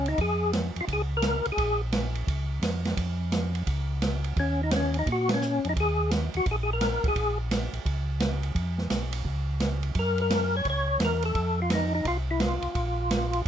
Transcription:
Already playing: C#2
0.06 D#4, ride
0.18 F2 G#4, kick, ride
0.53 snare, hi-hat pedal, ride
0.76 F2, ride
0.81 F4
0.87 C#2, kick, ride
0.93 G#4
1.17 A#4
1.22 snare, hi-hat pedal, ride
1.45 C#2, ride
1.52 G#4
1.57 A#1, kick, ride
1.92 snare, hi-hat pedal, ride
2.15 ride
2.27 C#2, kick, ride
2.62 F2, snare, hi-hat pedal, ride
2.85 snare, ride
2.97 F2, kick, ride
3.32 snare, hi-hat pedal, ride
3.55 ride
3.66 C#2, kick, ride
4.02 snare, hi-hat pedal, ride
4.24 ride
4.36 D#2 C#4, kick, ride
4.63 D#4
4.71 C4, snare, hi-hat pedal, ride
4.76 C#4
4.94 ride
4.99 D#4
5.06 A#2, kick, ride
5.12 F#4
5.29 snare, ride
5.34 C#4
5.42 hi-hat pedal
5.64 F2, ride
5.69 D#4
5.76 D#2 G#4, kick, ride
6.11 snare, hi-hat pedal, ride
6.34 D#2 F#4, ride
6.46 A#1, kick, ride
6.51 G#4
6.63 G#4
6.73 A#4
6.81 snare, hi-hat pedal, ride
7.04 A#1, kick, ride
7.08 G#4
7.15 A#1, kick, ride
7.51 snare, hi-hat pedal, ride
7.73 A#1, ride
7.85 C#2, kick, ride
8.20 snare, hi-hat pedal, ride
8.43 ride
8.55 F2, kick, ride
8.78 snare
8.89 B1, snare, hi-hat pedal, ride
9.12 ride
9.24 C#2, kick
9.60 snare, hi-hat pedal, ride
9.83 ride
9.95 F#2, kick, ride
9.99 A#4
10.18 A#4, ride
10.30 snare, hi-hat pedal, ride
10.57 C#5
10.65 C#2, kick, ride
10.70 C#5
10.99 E2, snare, hi-hat pedal, ride
11.05 A#4
11.22 A4, ride
11.35 F2, kick, ride
11.62 F4
11.70 D#4, snare, hi-hat pedal, ride
11.95 D#4
12.04 C2 F4, kick, ride
12.31 E4
12.40 F4, snare, hi-hat pedal, ride
12.62 C2, ride
12.75 A#1, kick, ride
13.11 snare, hi-hat pedal, ride
13.33 ride

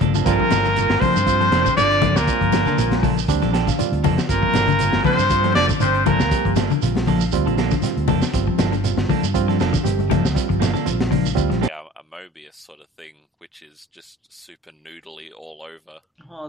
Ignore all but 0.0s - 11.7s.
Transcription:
0.01 G1 F3 A#3 D4 A4, kick, closed hi-hat, low conga, shekere
0.14 G3 A#3 C4 D4 F4 A4, closed hi-hat, low conga, shekere
0.25 G1 A#2 F3 G3 A#3 C4 D4 F4 A4 A#4, kick, closed hi-hat, high conga, shekere
0.40 F3, kick
0.51 G1 F3 A#3 D4 A4, snare, closed hi-hat, high conga, shekere
0.65 D3, snare, closed hi-hat, shekere
0.76 G3 C4 F4, closed hi-hat, high conga, shekere
0.90 G1, snare, high conga
1.00 C3 F3 A#3 C4 D4 A4 C5, kick, open hi-hat, low conga, shekere
1.15 G2, closed hi-hat, high conga, shekere
1.26 G3 C4 F4, kick, closed hi-hat, high conga, shekere
1.40 F3 A#3 D4 A4, closed hi-hat
1.51 F1 F3 A#3 D4 A4, snare, closed hi-hat, shekere
1.65 D3, kick, closed hi-hat, shekere
1.77 G1 D3 G3 C4 D4 F4 D5, closed hi-hat, high conga, shekere
1.91 closed hi-hat
2.01 F3 A#3 D4 A4, kick, snare, closed hi-hat, high conga, low conga, shekere
2.15 D2 A#2 A#3 A#4, snare, shekere
2.26 G3 C4 F4, kick, closed hi-hat, high conga, shekere
2.41 G1 F3, kick, closed hi-hat
2.52 F3 A#3 D4 A4, snare, closed hi-hat, high conga, shekere
2.66 D3 A#3 D4 A4, snare, closed hi-hat, low conga, shekere
2.77 A#1 G3 C4 F4, closed hi-hat, high conga, shekere
2.91 snare, closed hi-hat, high conga
3.03 F3 A#3 D4 A4, kick, open hi-hat, low conga, shekere
3.18 shekere
3.28 D2 G3 C4 D4, kick, closed hi-hat, high conga, shekere
3.42 A#1 F3 A#3 D4 A4, snare, closed hi-hat
3.52 F3 D4 A4 G5, muted clean electric guitar stroke, snare, closed hi-hat, shekere
3.67 D3 F5, kick, snare, closed hi-hat, shekere
3.79 G3 C4 F4 D5, closed hi-hat, high conga, shekere
3.92 D2, closed hi-hat
4.03 F1 F3 A#3 D4 A4, kick, open hi-hat, high conga, low conga, shekere
4.18 snare, closed hi-hat, shekere
4.28 G1 A#2 G3 A#3 C4 F4 A#4, kick, closed hi-hat, high conga, shekere
4.42 F3, kick
4.53 G1 F3 A#3 D4 A4, snare, closed hi-hat, high conga, shekere
4.67 D3, closed hi-hat, low conga, shekere
4.79 G3 C4 F4, closed hi-hat, high conga, shekere
4.93 G1, snare, high conga
5.04 C3 F3 A#3 C4 D4 A4 C5, kick, open hi-hat, low conga, shekere
5.17 G2, closed hi-hat, high conga, shekere
5.30 G3 C4 F4, kick, closed hi-hat, high conga, shekere
5.43 F3 A#3 D4 A4, snare, closed hi-hat
5.55 F1 D3 F3 A#3 D4 A4 D5, snare, closed hi-hat, shekere
5.69 D3, kick, snare, closed hi-hat, shekere
5.79 G1 C3 G3 C4 D4 C5, closed hi-hat, high conga, shekere
5.94 closed hi-hat
6.05 A#2 F3 A#3 D4 A4 A#4, kick, closed hi-hat, high conga, low conga, shekere
6.20 D2, snare, shekere
6.31 G3 C4 G4, kick, snare, closed hi-hat, high conga, shekere
6.45 G1 F3, kick, closed hi-hat
6.56 F3 A#3 D4 A4, snare, closed hi-hat, high conga, shekere
6.70 D3, closed hi-hat, low conga, shekere
6.82 A#1 G3 C4 F4, closed hi-hat, high conga, shekere
6.95 snare, closed hi-hat, high conga
7.06 F3 A#3 D4 A4, kick, open hi-hat, low conga, shekere
7.20 shekere
7.32 D2 G3 C4 F4, kick, closed hi-hat, shekere
7.46 A#1 D3 A#3 D4 A4, closed hi-hat
7.57 F3 A#3 D4 A4, snare, closed hi-hat, shekere
7.71 D3, kick, snare, closed hi-hat, shekere
7.82 G3 C4 F4, snare, closed hi-hat, high conga, shekere
7.97 D2, closed hi-hat
8.08 F1 F3 A#3 D4 A4, kick, open hi-hat, high conga, low conga, shekere
8.22 snare, closed hi-hat, shekere
8.32 G1 G3 C4 F4, kick, snare, closed hi-hat, high conga, shekere
8.47 F3, kick
8.58 G1 F3 A#3 D4 A4, snare, closed hi-hat, high conga, shekere
8.72 D3, snare, closed hi-hat, shekere
8.83 G3 C4 F4, closed hi-hat, high conga, shekere
8.97 G1, snare, high conga
9.09 F3 A#3 D4 A4, kick, open hi-hat, low conga, shekere
9.23 G2, closed hi-hat, shekere
9.34 G3 C4 F4, kick, closed hi-hat, shekere
9.48 F3 A#3 D4 A4, snare, closed hi-hat
9.60 F1 F3 A#3 D4 A4, snare, closed hi-hat, shekere
9.73 D3, kick, snare, closed hi-hat, shekere
9.84 G1 G3 C4 G4, closed hi-hat, high conga, shekere
9.99 closed hi-hat, high conga
10.10 F3 A#3 D4 A4, kick, snare, closed hi-hat, high conga, low conga, shekere
10.23 D2, snare, shekere
10.35 G3 C4 F4, kick, snare, closed hi-hat, high conga, shekere
10.49 G1 F3, kick, closed hi-hat
10.60 F3 A#3 D4 A4, snare, closed hi-hat, high conga, shekere
10.73 D3 A#3 D4 A4, snare, closed hi-hat, shekere
10.85 A#1 G3 C4 F4, closed hi-hat, high conga, shekere
11.00 snare, closed hi-hat, high conga
11.11 F3 A#3 D4, kick, open hi-hat, low conga, shekere
11.26 high conga, shekere
11.35 D2 G3 C4 F4, kick, closed hi-hat, high conga, shekere
11.50 A#1 F3, snare, closed hi-hat
11.61 F3 A#3 D4 A4 G5, snare, closed hi-hat, shekere

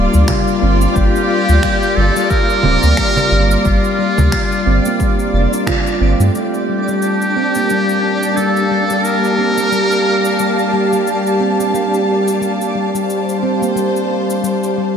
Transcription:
Already playing: G3 A#3 D4 F4 D5 F5
0.14 D2 G3, cabasa
0.28 finger snap, kick, frame drum, cabasa
0.48 cabasa
0.62 G1 C4
0.81 A#3, cabasa
0.94 G1 G3 G4, kick, cabasa
1.16 cabasa
1.49 D2, cabasa
1.63 G3, finger snap, kick, cabasa
1.83 cabasa
1.96 G1 G3 A4
2.16 G3, cabasa
2.30 A#4, kick, cabasa
2.50 cabasa
2.63 D1 C4, frame drum
2.83 D2 A#3, cabasa
2.97 G3, finger snap, kick, cabasa
3.16 frame drum, cabasa
3.31 G1
3.51 cabasa
3.65 G1 G3 F4, kick, cabasa
3.84 cabasa
3.99 G3
4.18 D2 G3, frame drum, cabasa
4.32 finger snap, kick, cabasa
4.52 cabasa
4.66 G1 C4
4.85 A#3, cabasa
5.00 G3, kick, cabasa
5.19 cabasa
5.33 F1
5.53 cabasa
5.67 F4, finger snap, kick, frame drum, cabasa
5.87 cabasa
6.01 G1 C4
6.19 G2 A3, cabasa
6.34 G3 D4 G4 D5, cabasa
6.54 cabasa
6.69 G3 G4
6.88 G3, cabasa
6.96 A5
7.02 cabasa
7.22 cabasa
7.36 C4
7.55 A#3, cabasa
7.70 G3 A#3 F5, cabasa
7.89 cabasa
8.23 cabasa
8.37 G3 A4, cabasa
8.56 cabasa
8.71 G3
8.90 G3, cabasa
9.04 A#4, cabasa
9.24 cabasa
9.38 C4
9.57 A#3, cabasa
9.72 G3, cabasa
9.92 cabasa
10.25 cabasa
10.39 G3, cabasa
10.59 cabasa
10.73 G3
10.93 G3, cabasa
11.07 cabasa
11.27 cabasa
11.40 C4
11.60 A#3, cabasa
11.74 G3, cabasa
11.94 cabasa
12.28 cabasa
12.41 G3, cabasa
12.61 cabasa
12.75 G3
12.95 G3, cabasa
13.01 C5
13.10 cabasa
13.29 cabasa
13.43 C4
13.62 A#3, cabasa
13.76 G3, cabasa
13.96 cabasa
14.30 cabasa
14.43 G3, cabasa
14.64 cabasa
14.78 G3

